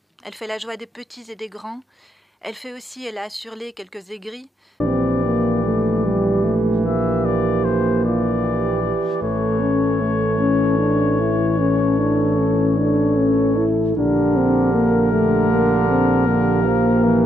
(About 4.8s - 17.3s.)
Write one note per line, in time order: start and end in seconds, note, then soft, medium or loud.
4.80 8.90 A#1 soft
4.80 13.65 E3 soft
4.80 6.81 G4 soft
4.80 6.54 D5 soft
4.86 5.24 C4 soft
5.25 5.64 A#3 soft
5.65 6.06 A3 soft
6.05 6.46 G3 soft
6.44 6.85 A3 soft
6.84 8.82 A#3 soft
6.84 8.02 G4 soft
6.84 7.27 E5 soft
7.25 7.66 D5 soft
7.65 8.04 C5 soft
8.05 8.44 F4 soft
8.05 9.20 D5 soft
8.44 8.82 G4 soft
8.83 9.21 G4 soft
9.21 13.94 A1 soft
9.21 9.62 A3 soft
9.21 11.42 A4 soft
9.21 13.66 C#5 soft
9.60 10.02 C#4 soft
10.01 10.39 A3 soft
10.40 10.78 C#4 medium
10.79 11.20 D4 medium
11.19 11.60 E4 medium
11.58 12.00 C#4 medium
11.58 12.76 A4 soft
11.98 12.39 D4 medium
12.38 12.79 C#4 medium
12.77 13.19 D4 medium
12.77 13.96 A4 soft
13.17 13.58 C#4 medium
13.57 13.96 E4 medium
13.97 17.25 A#1 soft
13.97 15.08 D3 soft
13.97 14.38 D4 medium
13.97 16.24 G4 soft
13.97 17.25 A#4 soft
14.36 14.73 C4 medium
14.74 15.13 A#3 medium
15.12 16.26 D3 soft
15.12 15.52 A3 medium
15.50 15.89 A#3 medium
15.89 16.29 C4 medium
16.27 16.67 D3 soft
16.27 17.25 A#3 medium
16.27 17.25 G4 soft
16.66 17.05 F3 soft
17.04 17.25 E3 soft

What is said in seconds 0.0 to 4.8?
Elle fait la joie des petits et des grands. Elle fait aussi, elle a assuré quelques aigris,